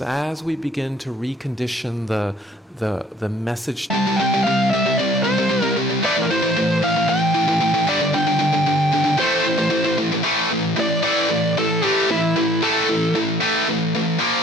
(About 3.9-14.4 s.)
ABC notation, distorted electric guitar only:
X:1
M:4/4
L:1/16
Q:1/4=114
K:Aphr
V:1 name="Distorted electric guitar" clef=bass
[C,G,] [C,G,] [C,G,] [C,G,] [C,G,]2 [C,G,] [C,G,] [C,G,]2 [C,G,] [C,G,] [C,G,] [C,G,] [C,G,] [C,G,] | [A,,E,A,] [A,,E,] [A,,E,] [A,,E,] [A,,E,]2 [A,,E,] [A,,E,] [A,,E,]2 [A,,E,] [A,,E,] [A,,E,] [A,,E,] [G,,D,G,] [G,,D,] | [G,,D,] [G,,D,] [G,,D,] [G,,D,] [G,,D,]2 [G,,D,] [G,,D,] [A,,E,A,]2 [A,,E,] [A,,E,] [A,,E,] [A,,E,] [A,,E,] [A,,E,] | [A,,E,A,]2 [A,,E,]2 [A,,E,]2 [A,,E,A,]2 [A,,E,]2 [A,,E,]2 [A,,E,A,]2 [A,,E,]2 |
[A,,E,]2 [A,,E,A,]2 [A,,E,]2 [A,,E,]2 [A,,E,A,]2 [A,,E,]2 [A,,E,]2 [B,,F,B,]2 |]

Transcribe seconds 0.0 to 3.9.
as we begin to recondition the, the, the message